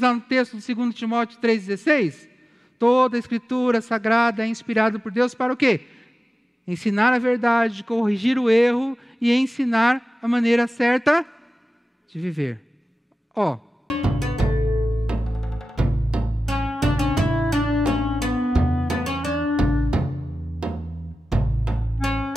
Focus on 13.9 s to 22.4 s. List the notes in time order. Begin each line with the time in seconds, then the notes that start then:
Already playing: C#4
14.03 A1, darbuka dum, frame drum
14.22 B3, darbuka ka
14.38 A1 A3, darbuka dum, frame drum
14.75 darbuka ka
15.09 darbuka tek, frame drum
15.18 darbuka ka
15.26 darbuka tek
15.35 darbuka ka
15.43 darbuka tek
15.52 darbuka ka
15.61 darbuka tek
15.69 darbuka ka
15.78 A1, darbuka dum, frame drum
15.96 darbuka ka
16.14 darbuka tek, frame drum
16.48 C#4
16.82 A1 D4, darbuka dum, frame drum
16.99 C#4
17.17 A1 E4, frame drum, darbuka dum
17.52 D4
17.86 C#4, darbuka tek, frame drum
18.21 B3
18.55 E2, frame drum, darbuka dum
18.73 darbuka ka
18.90 B3, darbuka tek, frame drum
19.06 C#4
19.24 C#4 D4
19.36 D4
19.59 A1, frame drum, darbuka dum
19.93 E2, frame drum, darbuka dum
20.63 darbuka tek, frame drum
20.99 darbuka ka
21.32 A1, frame drum, darbuka dum
21.51 darbuka ka
21.67 darbuka tek, frame drum
22.00 C#4